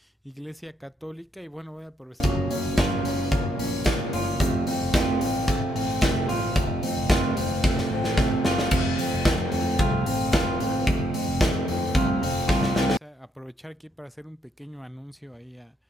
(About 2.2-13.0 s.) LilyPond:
<<
  \new Staff \with { instrumentName = "Clean electric guitar" } { \time 4/4 \key f \phrygian \tempo 4 = 111 <ges bes des' f'>8 des'8 f'8 des'8 bes8 des'8 bes8 f'8 | f,8 c'8 f'8 c'8 a8 c'8 a8 f'8 | f,8 c'8 f'8 c'8 a8 c'8 a8 f'8 | f,8 c'8 a8 c'8 f'8 c'8 f'8 c'8 |
f,8 c'8 a8 c'8 f'8 c'8 f'8 c'8 | }
  \new Staff \with { instrumentName = "Steel-string acoustic guitar" } { \time 4/4 \key f \phrygian <ges, des f bes des'>8 <f bes des'>8 <ges, des f bes des'>8 <f bes des'>8 <des f bes des'>8 <f bes des'>8 <ges, des f bes des'>8 <f bes des'>8 | <f, c f a c'>8 <f a c'>8 <f, c f a c'>8 <f a c'>8 <c f a c'>8 <f a c'>8 <f, c f a c'>8 <f a c'>8 | <f, c f a c'>8 <f a c'>8 <f, c f a c'>8 <f a c'>8 <c f a c'>8 <f a c'>8 <f, c f a c'>8 <f a c'>8 | <f, c f a c'>8 <f a c'>8 <c f a c'>8 <f a c'>8 <f, c f a c'>8 <f a c'>8 <c f a c'>8 <f a c'>8 |
<f, c f a c'>8 <f a c'>8 <c f a c'>8 <f a c'>8 <f, c f a c'>8 <f a c'>8 <c f a c'>8 <f a c'>8 | }
  \new Staff \with { instrumentName = "Fingered electric bass" } { \clef bass \time 4/4 \key f \phrygian ges,,8 r16 ges,,16 aes,,8 ges,,4 bes,,4 ges,,8 | f,,8 r16 f,,16 r8 a,,4 a,,8 f,,8 a,,8 | f,,8 r16 f,,16 ges,,8 f,,4 a,,4 ges,,8 | f,,8 r16 f,,16 f,8 f,8 c,8 a,,8 r8 a,,8 |
f,,8 r16 f,,16 f,8 f,8 c,8 f,,8 c,8 c,8 | }
  \new DrumStaff \with { instrumentName = "Drums" } \drummode { \time 4/4 <hh bd>8 hho8 <hh bd sn>8 hho8 <hh bd>8 hho8 <hh bd sn>8 hho8 | <hh bd>8 hho8 <hh bd sn>8 hho8 <hh bd>8 hho8 <hh bd sn>8 hho8 | <hh bd>8 hho8 <hh bd sn>8 hho8 <bd sn>16 sn8 sn16 <bd sn>8 sn16 sn16 | <cymc bd>8 hho8 <hh bd sn>8 hho8 <hh bd>8 hho8 <hh bd sn>8 hho8 |
<hh bd>8 hho8 <hh bd sn>8 hho8 <hh bd>8 hho8 <bd sn>16 sn16 sn16 sn16 | }
>>